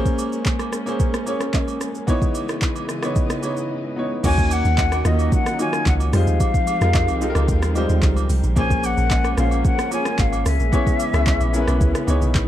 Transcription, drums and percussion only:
0.05 kick, shaker
0.18 high agogo, shaker
0.32 shaker
0.45 kick, clap, shaker
0.59 cross-stick, high agogo, shaker
0.73 cross-stick, shaker
0.86 high agogo, shaker
1.00 kick, shaker
1.14 cross-stick, shaker
1.27 high agogo, shaker
1.41 cross-stick, shaker
1.54 kick, clap, low woodblock, shaker
1.68 high agogo, shaker
1.81 cross-stick, shaker
1.95 shaker
2.08 kick, high agogo, shaker
2.22 kick, shaker
2.35 high agogo, shaker
2.49 cross-stick, shaker
2.62 kick, clap, shaker
2.76 high agogo, shaker
2.89 cross-stick, shaker
3.02 cross-stick, high agogo, shaker
3.16 kick, shaker
3.30 cross-stick, shaker
3.43 high agogo, shaker
3.57 shaker
4.24 kick, crash, high agogo, shaker
4.38 kick, shaker
4.51 high agogo, shaker
4.65 shaker
4.78 kick, clap, low woodblock, shaker
4.92 cross-stick, high agogo, shaker
5.05 cross-stick, shaker
5.19 high agogo, shaker
5.32 kick, shaker
5.46 cross-stick, shaker
5.59 high agogo, shaker
5.73 cross-stick, shaker
5.86 kick, clap, shaker
6.00 high agogo, shaker
6.13 cross-stick, open hi-hat, shaker
6.27 shaker
6.40 kick, high agogo, shaker
6.54 kick, shaker
6.67 high agogo, shaker
6.81 cross-stick, shaker
6.94 kick, clap, low woodblock, shaker
7.08 high agogo, shaker
7.21 shaker
7.35 cross-stick, high agogo, shaker
7.48 kick, shaker
7.62 cross-stick, shaker
7.75 high agogo, shaker
7.89 shaker
8.02 kick, clap, shaker
8.16 high agogo, shaker
8.30 open hi-hat, shaker
8.44 shaker
8.56 kick, high agogo, shaker
8.70 kick, shaker
8.84 high agogo, shaker
8.97 shaker
9.10 kick, clap, low woodblock, shaker
9.24 cross-stick, high agogo, shaker
9.38 cross-stick, shaker
9.51 high agogo, shaker
9.65 kick, shaker
9.79 cross-stick, shaker
9.91 high agogo, shaker
10.05 cross-stick, shaker
10.19 kick, clap, shaker
10.33 high agogo, shaker
10.46 cross-stick, open hi-hat, shaker
10.60 shaker
10.73 kick, high agogo, shaker
10.87 kick, shaker
11.00 high agogo, shaker
11.14 cross-stick, shaker
11.27 kick, clap, low woodblock, shaker
11.41 high agogo, shaker
11.54 shaker
11.67 cross-stick, high agogo, shaker
11.81 kick, shaker
11.95 cross-stick, shaker
12.08 high agogo, shaker
12.22 shaker
12.35 kick, clap, shaker

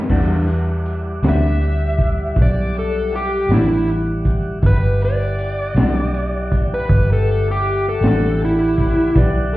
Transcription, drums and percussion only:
0.09 kick, crash
0.48 closed hi-hat
0.86 closed hi-hat
1.23 snare, closed hi-hat
1.61 closed hi-hat
1.98 kick, closed hi-hat
2.36 kick, closed hi-hat
2.75 closed hi-hat
3.12 closed hi-hat
3.50 snare, closed hi-hat
3.88 closed hi-hat
4.25 kick, closed hi-hat
4.63 kick, closed hi-hat
5.01 closed hi-hat
5.39 closed hi-hat
5.76 snare, closed hi-hat
6.14 closed hi-hat
6.52 kick, closed hi-hat
6.89 kick, closed hi-hat
7.27 closed hi-hat
7.66 closed hi-hat
8.03 snare, closed hi-hat
8.41 closed hi-hat
8.78 kick, snare, closed hi-hat
9.16 kick, closed hi-hat

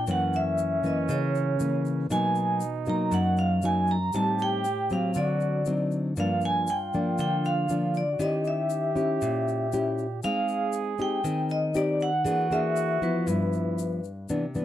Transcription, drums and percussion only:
0.07 shaker
0.33 shaker
0.58 shaker
0.84 shaker
1.09 shaker
1.35 shaker
1.60 shaker
1.85 shaker
2.10 shaker
2.35 shaker
2.60 shaker
2.86 shaker
3.12 shaker
3.37 shaker
3.62 shaker
3.87 shaker
4.13 shaker
4.39 shaker
4.64 shaker
4.90 shaker
5.14 shaker
5.40 shaker
5.65 shaker
5.91 shaker
6.17 shaker
6.41 shaker
6.67 shaker
6.93 shaker
7.18 shaker
7.45 shaker
7.69 shaker
7.94 shaker
8.20 shaker
8.44 shaker
8.70 shaker
8.96 shaker
9.21 shaker
9.48 shaker
9.72 shaker
9.98 shaker
10.23 shaker
10.48 shaker
10.73 shaker
10.98 shaker
11.24 shaker
11.49 shaker
11.74 shaker
12.00 shaker
12.26 shaker
12.51 shaker
12.76 shaker
13.02 shaker
13.27 shaker
13.53 shaker
13.78 shaker
14.04 shaker
14.29 shaker
14.55 shaker

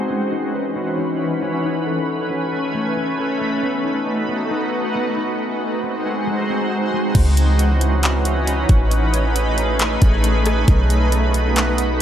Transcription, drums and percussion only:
7.15 kick, closed hi-hat, crash
7.37 closed hi-hat
7.59 closed hi-hat
7.81 closed hi-hat
8.03 clap, closed hi-hat
8.25 closed hi-hat
8.47 closed hi-hat
8.69 kick, closed hi-hat
8.91 closed hi-hat
9.14 closed hi-hat
9.36 closed hi-hat
9.58 closed hi-hat
9.79 clap, closed hi-hat
10.02 kick, closed hi-hat
10.24 closed hi-hat
10.46 cross-stick, closed hi-hat
10.68 kick, closed hi-hat
10.90 closed hi-hat
11.12 closed hi-hat
11.34 closed hi-hat
11.56 clap, closed hi-hat
11.78 closed hi-hat

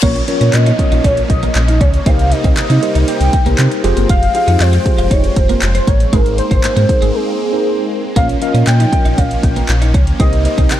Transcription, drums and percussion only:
0.03 kick, closed hi-hat, crash
0.16 closed hi-hat
0.28 closed hi-hat
0.41 closed hi-hat
0.53 clap, closed hi-hat
0.66 closed hi-hat
0.79 kick, closed hi-hat
0.92 closed hi-hat
1.04 kick, closed hi-hat
1.17 closed hi-hat
1.30 kick, closed hi-hat
1.43 closed hi-hat
1.55 clap, closed hi-hat
1.68 closed hi-hat
1.81 kick, closed hi-hat
1.94 closed hi-hat
2.06 kick, closed hi-hat
2.19 closed hi-hat
2.32 closed hi-hat
2.44 kick, closed hi-hat
2.57 clap, closed hi-hat
2.70 closed hi-hat
2.83 closed hi-hat
2.95 closed hi-hat
3.08 closed hi-hat
3.21 closed hi-hat
3.33 kick, closed hi-hat
3.46 closed hi-hat
3.58 clap, closed hi-hat
3.71 closed hi-hat
3.84 closed hi-hat
3.97 closed hi-hat
4.09 kick, closed hi-hat
4.23 closed hi-hat
4.35 closed hi-hat
4.48 closed hi-hat
4.60 clap, closed hi-hat
4.73 closed hi-hat
4.86 kick, closed hi-hat
4.98 closed hi-hat
5.11 kick, closed hi-hat
5.24 closed hi-hat
5.36 kick, closed hi-hat
5.49 closed hi-hat
5.62 clap, closed hi-hat
5.75 closed hi-hat
5.87 kick, closed hi-hat
6.00 closed hi-hat
6.13 kick, closed hi-hat
6.26 closed hi-hat
6.38 closed hi-hat
6.51 kick, closed hi-hat
6.64 clap, closed hi-hat
6.77 closed hi-hat
6.89 kick, closed hi-hat
7.02 closed hi-hat
8.16 kick, closed hi-hat
8.29 closed hi-hat
8.42 closed hi-hat
8.55 closed hi-hat
8.67 clap, closed hi-hat
8.80 closed hi-hat
8.93 kick, closed hi-hat
9.06 closed hi-hat
9.18 kick, closed hi-hat
9.31 closed hi-hat
9.43 kick, closed hi-hat
9.56 closed hi-hat
9.69 clap, closed hi-hat
9.82 closed hi-hat
9.94 kick, closed hi-hat
10.07 closed hi-hat
10.20 kick, closed hi-hat
10.33 closed hi-hat
10.45 closed hi-hat
10.58 kick, closed hi-hat
10.71 clap, closed hi-hat

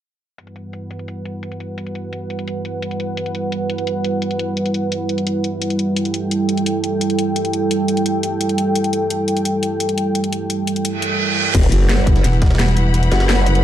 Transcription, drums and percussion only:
0.38 closed hi-hat
0.47 closed hi-hat
0.56 closed hi-hat
0.73 closed hi-hat
0.91 closed hi-hat
0.99 closed hi-hat
1.08 closed hi-hat
1.25 closed hi-hat
1.43 closed hi-hat
1.52 closed hi-hat
1.60 closed hi-hat
1.78 closed hi-hat
1.87 closed hi-hat
1.95 closed hi-hat
2.13 closed hi-hat
2.30 closed hi-hat
2.39 closed hi-hat
2.48 closed hi-hat
2.65 closed hi-hat
2.82 closed hi-hat
2.91 closed hi-hat
3.00 closed hi-hat
3.17 closed hi-hat
3.26 closed hi-hat
3.35 closed hi-hat
3.52 closed hi-hat
3.70 closed hi-hat
3.78 closed hi-hat
3.87 closed hi-hat
4.05 closed hi-hat
4.22 closed hi-hat
4.31 closed hi-hat
4.39 closed hi-hat
4.57 closed hi-hat
4.66 closed hi-hat
4.74 closed hi-hat
4.92 closed hi-hat
5.09 closed hi-hat
5.18 closed hi-hat
5.27 closed hi-hat
5.44 closed hi-hat
5.62 closed hi-hat
5.70 closed hi-hat
5.79 closed hi-hat
5.96 closed hi-hat
6.05 closed hi-hat
6.14 closed hi-hat
6.31 closed hi-hat
6.49 closed hi-hat
6.58 closed hi-hat
6.66 closed hi-hat
6.84 closed hi-hat
7.01 closed hi-hat
7.10 closed hi-hat
7.19 closed hi-hat
7.36 closed hi-hat
7.45 closed hi-hat
7.53 closed hi-hat
7.71 closed hi-hat
7.88 closed hi-hat
7.97 closed hi-hat
8.06 closed hi-hat
8.23 closed hi-hat
8.41 closed hi-hat
8.49 closed hi-hat
8.58 closed hi-hat
8.75 closed hi-hat
8.84 closed hi-hat
8.93 closed hi-hat
9.10 closed hi-hat
9.28 closed hi-hat
9.37 closed hi-hat
9.45 closed hi-hat
9.63 closed hi-hat
9.80 closed hi-hat
9.89 closed hi-hat
9.98 closed hi-hat
10.15 closed hi-hat
10.24 closed hi-hat
10.33 closed hi-hat
10.50 closed hi-hat
10.67 closed hi-hat
10.76 closed hi-hat
10.85 closed hi-hat
11.02 closed hi-hat
11.55 kick, closed hi-hat, crash
11.63 closed hi-hat
11.72 closed hi-hat
11.89 snare, closed hi-hat
11.98 cross-stick
12.07 kick, cross-stick, closed hi-hat
12.16 snare, closed hi-hat
12.24 snare, closed hi-hat
12.33 closed hi-hat
12.42 kick, snare, closed hi-hat
12.46 snare, closed hi-hat
12.50 cross-stick, snare, closed hi-hat
12.55 snare, closed hi-hat
12.59 snare, closed hi-hat
12.68 cross-stick, closed hi-hat
12.77 closed hi-hat
12.94 closed hi-hat
13.03 closed hi-hat
13.12 snare, closed hi-hat
13.20 snare, closed hi-hat
13.29 snare, closed hi-hat
13.38 cross-stick
13.46 cross-stick, closed hi-hat
13.55 closed hi-hat

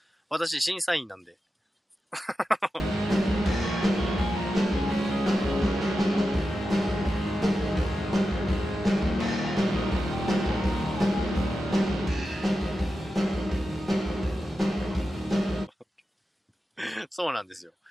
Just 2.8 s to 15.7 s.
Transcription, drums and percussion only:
3.10 snare, open hi-hat
3.28 kick
3.46 kick, crash
3.82 snare, open hi-hat
4.00 kick
4.18 kick, open hi-hat
4.55 snare, open hi-hat
4.72 kick
4.90 open hi-hat
5.26 snare, open hi-hat
5.44 kick
5.62 kick, snare
5.80 snare
5.99 snare
6.17 snare
6.34 kick, open hi-hat
6.70 snare, open hi-hat
6.88 kick
7.06 kick, open hi-hat
7.42 snare, open hi-hat
7.59 kick
7.77 kick, open hi-hat
8.12 snare, open hi-hat
8.31 kick
8.49 kick, open hi-hat
8.85 snare, open hi-hat
9.02 kick
9.20 crash
9.56 snare, open hi-hat
9.74 kick
9.91 kick, open hi-hat
10.28 snare, open hi-hat
10.46 kick
10.64 kick, open hi-hat
11.00 snare, open hi-hat
11.18 kick
11.36 kick, open hi-hat
11.72 snare, open hi-hat
11.89 kick
12.07 kick, crash
12.25 open hi-hat
12.43 snare, open hi-hat
12.61 kick, open hi-hat
12.79 kick, open hi-hat
12.97 open hi-hat
13.15 snare, open hi-hat
13.33 kick, open hi-hat
13.51 kick, open hi-hat
13.70 open hi-hat
13.88 snare, open hi-hat
14.05 kick, open hi-hat
14.23 kick, open hi-hat
14.42 open hi-hat
14.59 snare, open hi-hat
14.77 kick, open hi-hat
14.95 kick, open hi-hat
15.13 open hi-hat
15.30 snare, open hi-hat
15.49 kick, open hi-hat

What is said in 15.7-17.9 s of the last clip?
そうなんですよ。